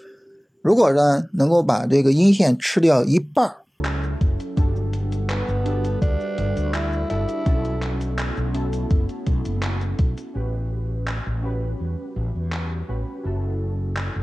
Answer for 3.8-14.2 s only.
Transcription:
Already playing: C#2 F#3 C#4 E4 F#4 A4
3.85 clap, closed hi-hat, cabasa
4.04 cabasa
4.21 F#1, kick, closed hi-hat
4.40 closed hi-hat, cabasa
4.56 G1 G3 D4 F#4 G4 A4 B4 F#5, kick, closed hi-hat, cabasa
4.76 cabasa
4.93 closed hi-hat
5.12 closed hi-hat, cabasa
5.29 B3, clap, closed hi-hat, cabasa
5.48 G1, cabasa
5.64 D4 F#4 G4 A4, closed hi-hat
5.84 closed hi-hat, cabasa
6.02 D2 D4, kick, closed hi-hat, cabasa
6.20 cabasa
6.38 G1, closed hi-hat
6.57 D2, closed hi-hat, cabasa
6.74 E4, clap, closed hi-hat, cabasa
6.93 cabasa
7.10 G1 D4 E4 F#4 G4 A4, closed hi-hat
7.29 closed hi-hat, cabasa
7.45 B1 A3 B3 C#4 E4 F#4 A4, kick, closed hi-hat, cabasa
7.65 closed hi-hat, cabasa
7.82 clap, closed hi-hat
8.01 closed hi-hat, cabasa
8.18 clap, closed hi-hat, cabasa
8.37 B1, cabasa
8.53 C#4 E4 F#4 A4, closed hi-hat
8.73 closed hi-hat, cabasa
8.91 F#1, kick, closed hi-hat, cabasa
9.09 closed hi-hat, cabasa
9.27 B1, kick, closed hi-hat
9.45 F#1, closed hi-hat, cabasa
9.63 clap, closed hi-hat, cabasa
9.81 closed hi-hat, cabasa
9.99 B1, kick, closed hi-hat
10.18 closed hi-hat, cabasa
10.34 A1 G3 A3 C#4 F#4 G4 B4
11.07 clap
11.27 A1
11.42 C#4 F#4 G4 B4
11.80 E2
12.16 A1
12.35 E2
12.52 clap
12.88 A1 C#4 F#4 G4 B4
13.24 F#1 F#3 C#4 E4 F#4 A4
13.97 clap
14.16 F#1

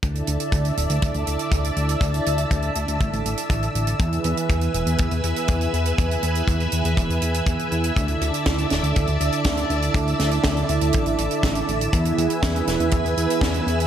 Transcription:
0.03 D2 D3 D4 E4 A4 D5 E5 A5 E6, kick, closed hi-hat
0.15 closed hi-hat
0.27 D2, closed hi-hat
0.40 closed hi-hat
0.52 D2, kick, closed hi-hat
0.65 closed hi-hat
0.77 D1 D3 D4 E4 A4 E5, closed hi-hat
0.90 D2, closed hi-hat
1.02 D2, kick, closed hi-hat
1.14 D2, closed hi-hat
1.27 D2 D3 D4 E4 A4 E5, closed hi-hat
1.39 closed hi-hat
1.52 D2, kick, closed hi-hat
1.64 closed hi-hat
1.77 D2, closed hi-hat
1.89 closed hi-hat
2.01 D2 D3 D4 E4 A4 E5, kick, closed hi-hat
2.14 closed hi-hat
2.26 D2, closed hi-hat
2.38 closed hi-hat
2.51 D2, kick, closed hi-hat
2.62 closed hi-hat
2.75 D2 D3 D4 E4 A4 E5, closed hi-hat
2.88 D2, closed hi-hat
3.00 A1, kick, closed hi-hat
3.13 A1, closed hi-hat
3.25 A1, closed hi-hat
3.37 closed hi-hat
3.50 A1, kick, closed hi-hat
3.63 closed hi-hat
3.75 A1, closed hi-hat
3.87 closed hi-hat
4.00 E2 E3 B3 E4 G#4 B4 E5 G#5, kick, closed hi-hat
4.13 closed hi-hat
4.24 E2, closed hi-hat
4.37 closed hi-hat
4.50 E2, kick, closed hi-hat
4.61 closed hi-hat
4.74 E1 E3 B3 E4 G#4 E5, closed hi-hat
4.87 E2, closed hi-hat
4.98 E2, kick, closed hi-hat
5.11 E2, closed hi-hat
5.24 E2 E3 B3 E4 G#4 E5, closed hi-hat
5.36 closed hi-hat
5.48 E2, kick, closed hi-hat
5.61 closed hi-hat
5.73 E2, closed hi-hat
5.86 closed hi-hat
5.98 E2 E3 B3 E4 G#4 E5, kick, closed hi-hat
6.11 closed hi-hat
6.23 E2, closed hi-hat
6.35 closed hi-hat
6.48 E2, kick, closed hi-hat
6.60 closed hi-hat
6.72 E2 E3 B3 E4 G#4 E5, closed hi-hat
6.85 E2, closed hi-hat
6.97 E1, kick, closed hi-hat
7.10 E2, closed hi-hat
7.22 E2, closed hi-hat
7.34 closed hi-hat
7.47 E2, kick, closed hi-hat
7.59 closed hi-hat
7.72 E2, closed hi-hat
7.84 closed hi-hat
7.96 D2 D3 D4 E4 A4 D5 E5 A5 E6, kick, closed hi-hat
8.08 closed hi-hat
8.21 D2, closed hi-hat
8.34 closed hi-hat
8.46 D2, kick, snare, closed hi-hat
8.58 closed hi-hat
8.70 D1 D3 D4 E4 A4 E5, snare, closed hi-hat
8.83 D2, closed hi-hat
8.96 D2, kick, closed hi-hat
9.07 D2, closed hi-hat
9.20 D2 D3 D4 E4 A4 E5, closed hi-hat
9.32 closed hi-hat
9.44 D2, kick, snare, closed hi-hat
9.57 closed hi-hat
9.70 D2, closed hi-hat
9.82 closed hi-hat
9.94 D2 D3 D4 E4 A4 E5, kick, closed hi-hat
10.08 closed hi-hat
10.20 D2, snare, closed hi-hat
10.31 closed hi-hat
10.44 D2, kick, snare, closed hi-hat
10.57 closed hi-hat
10.69 D2 D3 D4 E4 A4 E5, closed hi-hat
10.81 D2, closed hi-hat
10.93 A1, kick, closed hi-hat
11.06 A1, closed hi-hat
11.18 A1, closed hi-hat
11.31 closed hi-hat
11.43 A1, kick, snare, closed hi-hat
11.55 closed hi-hat
11.68 A1, closed hi-hat
11.81 closed hi-hat
11.93 E2 E3 B3 E4 G#4 B4 E5 G#5, kick, closed hi-hat
12.05 closed hi-hat
12.18 E2, closed hi-hat
12.30 closed hi-hat
12.43 E2, kick, snare, closed hi-hat
12.56 closed hi-hat
12.67 E1 E3 B3 E4 G#4 E5, snare, closed hi-hat
12.80 E2, closed hi-hat
12.91 E2, kick, closed hi-hat
13.05 E2, closed hi-hat
13.17 E2 E3 B3 E4 G#4 E5, closed hi-hat
13.30 closed hi-hat
13.41 E2, kick, snare, closed hi-hat
13.54 closed hi-hat
13.67 E2, closed hi-hat
13.80 closed hi-hat

